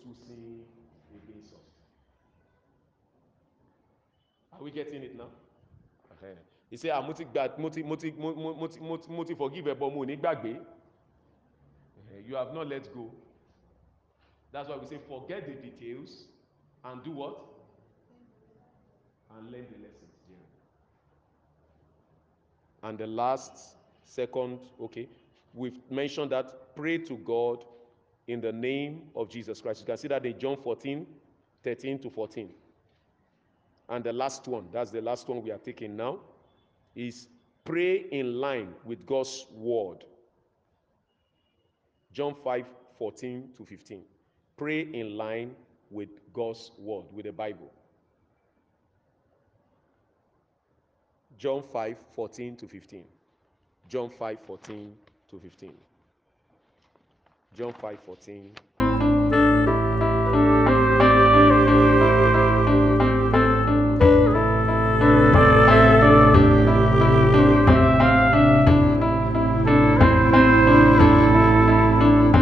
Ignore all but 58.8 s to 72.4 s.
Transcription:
Already playing: double bass A1, grand piano C4, clarinet E4
59.01 grand piano D4
59.31 double bass A1, grand piano D4, clarinet A4
59.67 grand piano E4, clarinet G4
60.01 grand piano E4
60.26 flugelhorn B4
60.33 grand piano D4, flugelhorn A4
60.66 grand piano C4, flugelhorn C5
61.00 grand piano C4, flugelhorn D5
61.34 grand piano D4
61.51 flugelhorn C5
61.66 grand piano D4, flugelhorn C5
62.01 grand piano E4
62.34 grand piano E4
62.67 grand piano D4
63.00 grand piano C4
63.33 grand piano C4, clarinet A4
63.67 grand piano D4
64.01 double bass A1, ambient pad C3 C4 G4, grand piano D4, clarinet B4, frame drum
64.27 clarinet G#4
64.34 grand piano E4, clarinet A4
64.68 grand piano E4
65.01 grand piano D4, flugelhorn B4
65.33 grand piano C4, flugelhorn D5, frame drum
65.68 grand piano C4, flugelhorn E5
66.01 grand piano D4, flugelhorn D5
66.34 grand piano D4, clarinet G4, frame drum
66.67 grand piano E4
67.01 grand piano E4
67.34 grand piano D4
67.38 flugelhorn C5
67.67 grand piano C4, flugelhorn E5, frame drum
68.00 grand piano C4, flugelhorn F5
68.33 grand piano D4, flugelhorn E5
68.66 double bass A1, ambient pad C4, grand piano D4, clarinet E4, frame drum
69.01 grand piano E4
69.35 grand piano E4
69.66 grand piano D4, flugelhorn A4
69.97 grand piano C4, flugelhorn C5, frame drum
70.32 grand piano C4, flugelhorn C5
70.67 grand piano D4
70.99 grand piano D4, flugelhorn A4, frame drum
71.34 grand piano E4
71.68 grand piano E4
72.01 grand piano D4
72.33 grand piano C4, clarinet D4, frame drum

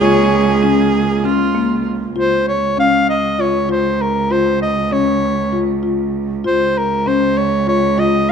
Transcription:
Already playing: cello C#2, string section C#3 A#3 F4, viola G#4
0.01 marimba F4, soprano saxophone C#5
0.63 marimba C#4
1.24 marimba C#4, viola F4
1.55 marimba A#3
2.16 cello C#2, marimba F4, soprano saxophone C5
2.48 soprano saxophone C#5
2.77 marimba C#4, soprano saxophone F5
3.10 soprano saxophone D#5
3.39 marimba F4, soprano saxophone C#5
3.69 marimba F4, soprano saxophone C5
4.02 soprano saxophone A#4
4.31 marimba F4, soprano saxophone C5
4.62 soprano saxophone D#5
4.91 marimba C#4, soprano saxophone C#5
5.53 marimba F4
5.83 marimba F4
6.44 cello C#2, marimba F4, soprano saxophone C5
6.78 soprano saxophone A#4
7.06 marimba C#4, soprano saxophone C5
7.38 soprano saxophone C#5
7.67 marimba F4, soprano saxophone C#5
7.98 marimba F4, soprano saxophone D#5

